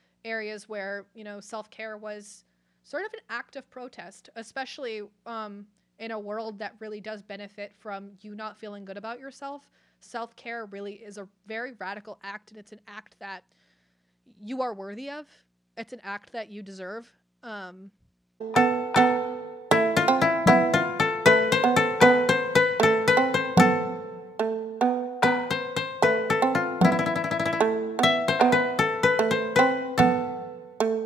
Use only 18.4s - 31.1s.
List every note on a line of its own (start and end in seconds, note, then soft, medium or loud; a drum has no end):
18.40 18.56 A3 medium
18.40 19.62 F4 medium
18.40 18.56 A4 medium
18.55 18.95 B3 medium
18.55 18.95 A4 medium
18.55 taiko rim soft
18.94 19.71 B3 medium
18.94 20.86 A4 medium
18.94 taiko rim soft
19.71 20.09 A3 medium
19.71 20.03 E4 medium
19.97 20.28 F4 medium
20.08 20.47 C4 medium
20.22 20.47 E4 medium
20.46 21.25 B3 medium
20.46 20.80 E4 medium
20.46 taiko high soft
20.74 22.92 F4 medium
21.00 21.76 A4 medium
21.26 21.63 A3 medium
21.26 21.58 B4 loud
21.52 22.07 C5 medium
21.64 22.01 B3 medium
21.76 22.83 A4 medium
22.01 22.79 B3 medium
22.01 22.35 B4 medium
22.01 taiko rim medium
22.29 22.61 C5 medium
22.55 23.07 B4 medium
22.80 23.18 A3 medium
22.80 23.59 A4 medium
23.08 23.40 B4 medium
23.17 23.57 C4 medium
23.34 25.06 C5 medium
23.57 24.39 B3 medium
23.57 25.50 A4 medium
23.57 taiko high medium
24.39 24.81 A3 medium
24.81 25.22 B3 medium
24.81 taiko rim soft
25.22 26.02 B3 medium
25.22 25.57 B4 medium
25.22 taiko rim medium
25.51 25.76 C5 medium
25.76 26.09 C5 medium
26.02 26.42 A3 medium
26.02 27.81 B4 medium
26.30 28.20 A4 medium
26.42 26.82 C4 medium
26.55 26.91 F4 medium
26.81 27.60 B3 medium
26.81 26.91 E4 medium
26.81 taiko high medium
26.92 26.98 E4 soft
26.99 27.06 E4 soft
27.06 27.15 E4 soft
27.16 27.23 E4 soft
27.24 27.31 E4 soft
27.31 27.39 E4 soft
27.39 27.45 E4 soft
27.45 27.52 E4 medium
27.53 29.79 E4 soft
27.61 27.98 A3 medium
27.99 28.40 B3 medium
28.03 29.53 E5 medium
28.28 28.58 C5 medium
28.40 29.19 B3 medium
28.40 taiko rim medium
28.52 29.03 B4 medium
28.79 29.97 A4 medium
29.03 29.37 B4 medium
29.19 29.59 A3 medium
29.31 29.62 C5 medium
29.56 30.00 C4 medium
29.56 31.06 B4 medium
29.98 30.79 B3 medium
29.98 31.06 A4 medium
29.98 taiko high medium
30.80 31.06 A3 medium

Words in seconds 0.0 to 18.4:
areas where, you know, self care was sort of an act of protest, especially um, in a world that really does benefit from you not feeling good about yourself. Self care really is a very radical act, and it's an act that you are worthy of. It's an act that you deserve. Um,